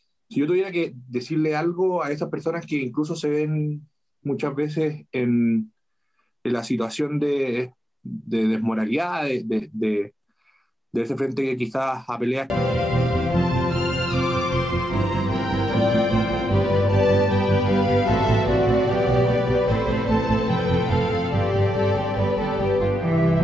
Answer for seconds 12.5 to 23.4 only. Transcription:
Already playing: G3 G4 F5
12.52 E1 E2 E3 C4 G4 C5
12.72 E1 E2 C4 G4
12.93 E1 E2 C4 G4 C5
13.12 E1 E2 C4 G4
13.32 F1 F2 F3 C4 F4 A5
13.52 F1 F2 C4 F4
13.72 F1 F2 C4 F4 C5 F6
13.92 F1 F2 C4 F4
14.12 F1 F2 C4 F4 D6
14.32 F1 F2 C4 F4
14.52 F1 F2 C4 F4 C5 C6
14.72 F1 F2 C4 F4
14.92 G1 G2 C4 E4 A#5
15.11 G1 G2 C4 E4
15.31 G1 G2 C4 E4 A#4 C5 G5
15.51 G1 G2 C4 E4
15.71 A1 A2 C4 F4 D5
15.91 A1 A2 C4 F4
16.11 A1 A2 C4 F4 C5
16.31 A1 A2 C4 F4
16.50 G1 G2 B3 G4 B4 D5
16.70 G1 G2 B3 G4
16.89 G1 G2 B3 G4 B4 D5 A5
17.09 G1 G2 B3 G4
17.29 G1 G2 D3 B3 G4 B4 G5
17.48 G1 G2 B3 D4 G4
17.67 G1 G2 B3 G4 B4 F5
17.87 G1 G2 B3 G4
18.07 A1 A2 C4 F#4 A4 E5
18.27 A1 A2 C4 D4 F#4
18.46 A1 A2 C4 F#4 C5 D5
18.67 A1 A2 C4 F#4
18.87 B1 B2 B3 G4
19.08 B1 B2 B3 G4
19.28 B1 B2 B3 G4 B4
19.48 B1 B2 B3 G4
19.68 A1 A2 C4 A4 C5
19.88 A1 A2 C4 E4 A4
20.08 A1 A2 C4 A4 C5 A5
20.27 A1 A2 C4 A4
20.48 F1 F2 C4 A4 B4 G5
20.69 F1 F2 C4 F4 A4
20.90 F1 F2 C4 A4 C5 F5
21.11 F1 F2 C4 A4
21.32 G1 G2 C4 G4 D5
21.54 G1 G2 C4 G4
21.75 G1 G2 C4 G4 A4 C5
21.96 G1 G2 C4 G4
22.17 G1 G2 B3 G4 B4
22.38 G1 G2 B3 D4 G4 A4
22.59 G1 G2 B3 G4 B4
22.80 G1 G2 B3 F4 G4
23.01 C2 C3 E3 E4 G4 E5 G5
23.12 E4
23.22 C5
23.32 G5

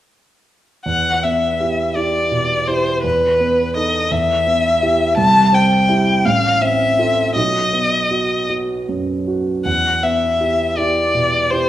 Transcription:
0.86 E2 F#5
1.23 B3 E5
1.60 E4 G4
1.96 E4 G4 D5
2.32 B2
2.68 E4 G4 C5
3.04 E2 B4
3.40 B3
3.75 D#4 A4 D#5
4.11 E2 E5
4.46 B3
4.82 E4 G4
5.17 C2 A5
5.52 C4 G5
5.89 E4 G4
6.25 A1 F5
6.61 C4 E5
6.99 F4 A4
7.36 B1 D#5
7.73 B3
8.11 F#4
8.50 F#4
8.89 F#2
9.28 F#4
9.65 E2 F#5
10.03 B3 E5
10.40 E4 G4
10.77 E4 G4 D5
11.14 B2
11.51 E4 G4 C5

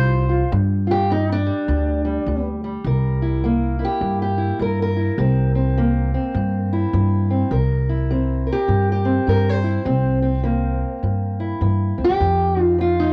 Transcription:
Already playing: C2 F3 F4 C5
0.29 F4
0.52 G2
0.87 F4
0.91 G4
1.10 G2 D#4
1.32 D4
1.46 G3
1.68 D2 G2
2.05 G3
2.26 D2 G2
2.64 G3
2.84 C2 C3 A#4
3.22 E4
3.44 G3 A#3
3.79 E4
3.85 G4
4.01 G2
4.22 G4
4.38 E4
4.59 G2 G3 A#4
4.82 A#4
4.96 E4
5.18 C2 C3 C4
5.55 C4
5.77 E3 A#3
6.14 C4
6.35 G2
6.73 E4
6.93 G2 E3
7.30 C4
7.51 C2 C3 A#4
7.89 E4
8.11 G3 C4
8.47 A#4
8.53 G4
8.68 G2 C3
8.92 G4
9.05 C4
9.27 G2 G3 A#4
9.49 C5
9.64 E4
9.85 C2 C3 C4
10.22 C4
10.43 E3 A#3
11.03 G2
11.40 E4
11.61 G2 E3
11.98 D2 C4
12.04 G4
12.10 E2
12.20 F2
12.56 D#4
12.61 F4
12.78 F3 F4
13.00 D#4

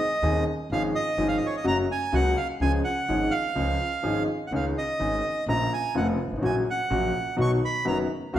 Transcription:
Already playing: D#5
0.22 D#1 D#2 D#3 G#3 C4 G#4
0.70 G#1 G#2 F3 G#3 C#4 G#4 F5
0.95 D#5
1.17 G#1 G#2 F3 G#3 C#4 G#4
1.28 F5
1.38 D#5
1.46 C#5
1.57 D#5
1.64 F#1 F#2 C#3 F#3 A#3 F#4 A#5
1.92 G#5
2.12 C#2 C#3 F#3 A#3 F#4 F#5
2.37 F5
2.60 C#2 C#3 F3 G#3 C#4 G#4 G#5
2.84 F#5
3.08 G#1 G#2 F3 G#3 C#4 G#4
3.31 F5
3.55 C#2 C#3 F3 G#3 C#4 G#4
4.03 G#1 G#2 F3 G#3 C#4 G#4
4.47 F#5
4.51 C#2 C#3 D#3 G#3 C#4 G#4
4.55 F5
4.78 D#5
4.99 G#1 G#2 D#3 G#3 C#4 G#4
5.46 A#1 A#2 C#3 F3 A#3 F4 A#5
5.74 G#5
5.95 F1 F2 C#3 F3 A#3 F4 F#5
6.25 G1
6.31 G#1
6.36 A1
6.42 A#1 A#2 C#3 F#3 A#3 F#4 G#5
6.70 F#5
6.90 A#1 A#2 C#3 F#3 A#3 F#4
7.36 B1 B2 D#3 F#3 B3 F#4
7.41 C#6
7.65 B5
7.85 F#1 F#2 D#3 F#3 B3 F#4 A#5
8.33 C2 C3 D#3 G#3 C4 F#4

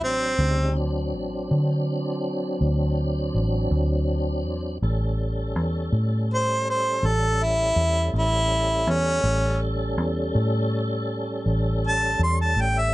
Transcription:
Already playing: F#3 D4 C5
0.02 A1 C4
0.39 D2 C#3 G3 D#4
0.76 F#3 C4 D4
1.14 A1
1.51 D3
2.61 D2
3.34 A1
3.71 D2
4.45 E2
4.82 A1 G3 C#4 A4
5.56 E2
5.92 A2
6.34 C5
6.70 C5
7.03 A1 A4
7.43 E4
7.76 E2
8.14 A1
8.18 E4
8.87 E2 C#4
9.24 A1 G3 C#4 A4
9.98 E2
10.35 A2
11.46 A1
11.87 A5
12.19 E2
12.24 C6
12.41 A5
12.56 A1
12.61 G5
12.79 E5

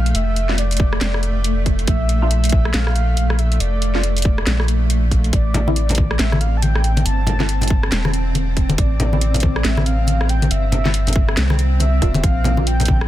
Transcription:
Already playing: A#1 A3 F5
0.06 closed hi-hat
0.15 F1 E5, closed hi-hat
0.36 closed hi-hat
0.49 A#3 D4 F4, snare
0.58 D5, closed hi-hat
0.71 closed hi-hat
0.77 kick, closed hi-hat
0.93 cross-stick
1.01 F1 D5, snare, closed hi-hat
1.14 cross-stick
1.23 closed hi-hat
1.44 closed hi-hat
1.66 kick, closed hi-hat
1.79 closed hi-hat
1.87 A#1 E5, kick, closed hi-hat
2.09 closed hi-hat
2.22 A#3 D4 F4
2.31 closed hi-hat
2.44 closed hi-hat
2.49 kick, closed hi-hat
2.65 cross-stick
2.74 A#1 F5, snare, closed hi-hat
2.87 cross-stick
2.96 closed hi-hat
3.17 closed hi-hat
3.30 cross-stick
3.39 E5, closed hi-hat
3.52 closed hi-hat
3.60 F1 D5, closed hi-hat
3.82 closed hi-hat
3.95 A#3 D4 F4, snare
4.04 closed hi-hat
4.17 closed hi-hat
4.22 kick, closed hi-hat
4.38 cross-stick
4.47 A#1, snare, closed hi-hat
4.60 cross-stick
4.68 closed hi-hat
4.90 closed hi-hat
5.11 kick, closed hi-hat
5.24 closed hi-hat
5.33 A1 C4 D5, kick, closed hi-hat
5.54 closed hi-hat, low conga
5.67 A3 C4 E4, high conga
5.76 closed hi-hat
5.89 closed hi-hat, low conga
5.95 kick, closed hi-hat, high conga
6.11 cross-stick
6.19 A1 E5, snare, closed hi-hat
6.32 cross-stick, high conga
6.41 F5, closed hi-hat
6.57 A5
6.62 G5, closed hi-hat, high conga
6.75 cross-stick
6.84 closed hi-hat
6.97 closed hi-hat, high conga
7.05 G1 A5, closed hi-hat
7.27 closed hi-hat, low conga
7.40 A3 C4 E4, snare, high conga
7.49 closed hi-hat
7.61 closed hi-hat, low conga
7.68 kick, closed hi-hat
7.83 cross-stick
7.92 E1, snare, closed hi-hat
8.05 cross-stick, high conga
8.14 closed hi-hat
8.35 closed hi-hat, high conga
8.57 kick, closed hi-hat
8.69 closed hi-hat, high conga
8.78 A1 D5, kick, closed hi-hat
9.00 closed hi-hat, low conga
9.13 A3 C4 E4, high conga
9.21 closed hi-hat
9.34 closed hi-hat, low conga
9.40 kick, closed hi-hat, high conga
9.56 cross-stick
9.65 A1 E5, snare, closed hi-hat
9.77 cross-stick, high conga
9.86 F5, closed hi-hat
10.07 closed hi-hat, high conga
10.21 cross-stick
10.29 G5, closed hi-hat
10.42 closed hi-hat, high conga
10.51 G1 E5, closed hi-hat
10.72 closed hi-hat, low conga
10.85 A3 C4 E4, snare, high conga
10.94 closed hi-hat
11.07 closed hi-hat, low conga
11.13 kick, closed hi-hat
11.29 cross-stick
11.37 C2, snare, closed hi-hat
11.50 cross-stick, high conga
11.59 closed hi-hat
11.80 E5, closed hi-hat, high conga
12.02 E1 A#3 D4 F4, kick, closed hi-hat
12.14 closed hi-hat, high conga
12.24 A#1 F5, kick, closed hi-hat
12.44 closed hi-hat, low conga
12.57 A#3 D4 F4, high conga
12.67 G5, closed hi-hat
12.80 closed hi-hat, low conga
12.86 kick, closed hi-hat, high conga
13.01 cross-stick

